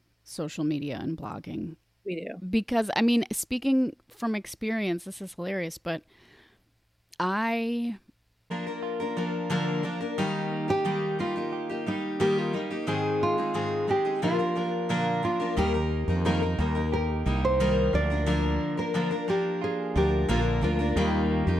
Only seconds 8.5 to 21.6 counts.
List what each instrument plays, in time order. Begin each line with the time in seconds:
Already playing: clean electric guitar F3 F4, nylon-string guitar A#4
8.50 steel-string acoustic guitar F3 A#3 D4 A#4
8.67 steel-string acoustic guitar A#3 D4 A#4
8.83 clean electric guitar F4
9.00 steel-string acoustic guitar A#3 D4 A#4
9.17 steel-string acoustic guitar F3 A#3 D4 A#4
9.50 steel-string acoustic guitar D3 F3 A#3 D4 A#4
9.83 steel-string acoustic guitar F3 A#3 D4 A#4
10.01 steel-string acoustic guitar A#3 D4 A#4
10.18 steel-string acoustic guitar D#3 G3 A#3 D#4 G4, nylon-string guitar D#4
10.52 clean electric guitar A#3
10.68 steel-string acoustic guitar A#3 D#4 G4, nylon-string guitar G4
10.85 steel-string acoustic guitar D#3 G3 A#3 D#4 G4
11.19 steel-string acoustic guitar G3 A#3 D#4 G4, nylon-string guitar F4
11.36 steel-string acoustic guitar A#3 D#4 G4
11.53 clean electric guitar G4
11.69 steel-string acoustic guitar A#3 D#4 G4
11.86 steel-string acoustic guitar G3 A#3 D#4 G4, nylon-string guitar D#4
12.20 steel-string acoustic guitar D#3 G3 A#3 D#4 G4, nylon-string guitar G4
12.38 nylon-string guitar F4
12.53 steel-string acoustic guitar G3 A#3 D#4 G4, nylon-string guitar D#4
12.70 steel-string acoustic guitar A#3 D#4 G4
12.87 steel-string acoustic guitar G#2 D#3 G#3 C4 D#4 G#4
13.21 clean electric guitar G#3, nylon-string guitar F4
13.38 steel-string acoustic guitar G#3 C4 D#4 G#4
13.54 steel-string acoustic guitar G#2 D#3 G#3 C4 D#4 G#4
13.87 steel-string acoustic guitar G#3 C4 D#4 G#4, nylon-string guitar G4
14.05 steel-string acoustic guitar G#3 C4 D#4 G#4
14.22 steel-string acoustic guitar A#2 D3 F3 A#3 D4 A#4, nylon-string guitar F4
14.39 steel-string acoustic guitar F3 A#3 D4 A#4
14.56 steel-string acoustic guitar F3 A#3 D4 A#4
14.89 steel-string acoustic guitar A#2 D3 F3 A#3 D4 A#4
15.23 steel-string acoustic guitar F3 A#3 D4 A#4, nylon-string guitar F4
15.40 steel-string acoustic guitar F3 A#3 D4 A#4
15.57 fretless electric bass D#2, steel-string acoustic guitar D#3 G3 A#3 D#4 A#4, nylon-string guitar G4
15.74 steel-string acoustic guitar A#3 D#4 A#4
15.91 clean electric guitar A#3
16.08 fretless electric bass F2, steel-string acoustic guitar A#3 D#4 A#4
16.25 steel-string acoustic guitar D#3 G3 A#3 D#4 A#4, nylon-string guitar A#4
16.41 steel-string acoustic guitar A#3 D#4 A#4
16.59 fretless electric bass D#2, steel-string acoustic guitar G3 A#3 D#4 A#4
16.75 steel-string acoustic guitar A#3 D#4 A#4
16.92 clean electric guitar G4, nylon-string guitar A#4
17.26 fretless electric bass C2, steel-string acoustic guitar G3 A#3 D#4 A#4
17.45 nylon-string guitar C5
17.60 steel-string acoustic guitar D#3 G3 A#3 D#4 A#4
17.93 fretless electric bass D2, steel-string acoustic guitar F3 A#3 D4 A#4, nylon-string guitar D5
18.10 steel-string acoustic guitar A#3 D4 A#4
18.26 steel-string acoustic guitar D3 F3 A#3 D4 A#4
18.61 clean electric guitar A#3
18.77 steel-string acoustic guitar A#3 D4 A#4, nylon-string guitar A#4
18.94 steel-string acoustic guitar D3 F3 A#3 D4 A#4
19.11 steel-string acoustic guitar A#3 D4 A#4
19.28 steel-string acoustic guitar F3 A#3 D4 A#4, nylon-string guitar G4
19.62 clean electric guitar F4, nylon-string guitar G#4
19.96 fretless electric bass D2, steel-string acoustic guitar F3 A#3 D4 A#4, nylon-string guitar G4
20.29 fretless electric bass A#1, steel-string acoustic guitar D3 F3 A#3 D4 A#4, nylon-string guitar F4
20.61 fretless electric bass D2, steel-string acoustic guitar F3 A#3 D4 A#4, nylon-string guitar F4
20.79 steel-string acoustic guitar A#3 D4 A#4
20.96 fretless electric bass D#2, steel-string acoustic guitar D#3 G3 A#3 D#4 G4, felt piano G3 D#4 A#4
21.30 clean electric guitar A#3
21.47 fretless electric bass F2, steel-string acoustic guitar A#3 D#4 G4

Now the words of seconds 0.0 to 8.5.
social media and blogging We do. because I mean, speaking from experience, this is hilarious, but I